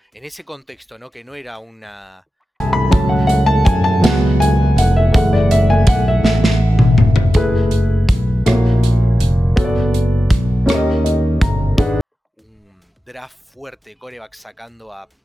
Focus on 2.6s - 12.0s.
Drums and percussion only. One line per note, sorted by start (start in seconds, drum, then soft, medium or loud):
2.92 kick loud
2.92 closed hi-hat medium
3.29 closed hi-hat soft
3.66 kick medium
3.66 closed hi-hat medium
4.04 snare loud
4.04 closed hi-hat medium
4.42 closed hi-hat soft
4.78 closed hi-hat medium
5.14 kick loud
5.14 closed hi-hat medium
5.51 closed hi-hat soft
5.87 kick medium
5.87 closed hi-hat medium
6.25 snare soft
6.44 snare medium
6.79 mid tom medium
6.98 mid tom medium
7.16 floor tom medium
7.34 kick medium
7.34 closed hi-hat medium
7.71 closed hi-hat soft
8.09 kick medium
8.09 closed hi-hat medium
8.46 cross-stick medium
8.46 closed hi-hat medium
8.83 closed hi-hat soft
9.20 closed hi-hat soft
9.57 kick medium
9.57 closed hi-hat medium
9.94 closed hi-hat soft
10.30 kick medium
10.30 cross-stick soft
10.30 closed hi-hat medium
10.69 cross-stick medium
10.69 closed hi-hat medium
11.06 closed hi-hat soft
11.41 kick medium
11.41 closed hi-hat soft
11.78 kick medium
11.78 closed hi-hat medium